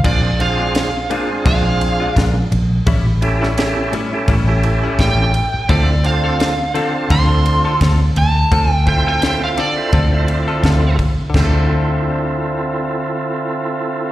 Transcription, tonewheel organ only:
X:1
M:4/4
L:1/16
Q:"Swing 16ths" 1/4=85
K:Dm
V:1 name="Tonewheel organ"
[CDF_A] z [CDFA]3 z [CDFA]6 z4 | z2 [^CEGA] z [CEGA]2 z [CEGA] z [CEGA]4- [CEGA] z2 | [CEFA] z [CDFA]3 z [CDFA]6 z4 | z2 [CEFA] z [CEFA]2 z [CEFA] z [CEFA]4- [CEFA] z2 |
[CEFA]16 |]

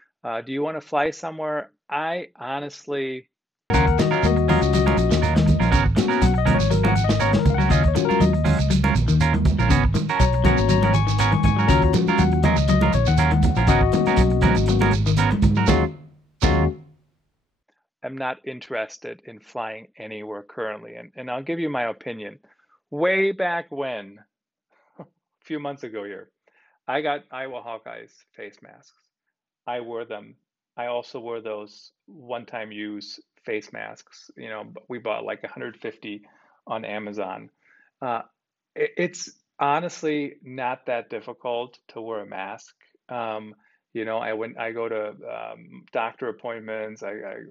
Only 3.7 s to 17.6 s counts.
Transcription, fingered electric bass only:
X:1
M:4/4
L:1/16
Q:"Swing 16ths" 1/4=121
K:Ebm
V:1 name="Fingered electric bass" clef=bass
E,,2 z2 E,,3 D,,3 B,,, E,,4 B,,, | A,,,2 z2 C,,3 A,,,6- A,,, D,,2 | E,,2 z2 E,,3 D,,3 B,,, E,,4 B,,, | A,,,2 z2 C,,3 A,,,6- A,,, A,,2 |
E,,2 z2 E,,3 D,,3 B,,, E,,4 B,,, | A,,,2 z2 C,,3 A,,,6- A,,, A,,2 | E,, z4 z E,,2 z8 |]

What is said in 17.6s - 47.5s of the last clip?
am not interested in flying anywhere currently, and, and I'll give you my opinion. Way back when, a few months ago here, I got Iowa Hawkeyes face masks. I wore them. I also wore those one-time use face masks. You know, we bought like 150 on Amazon. Uh, it, it's honestly not that difficult to wear a mask. Um, you know, I went, I go to um, doctor appointments, I, I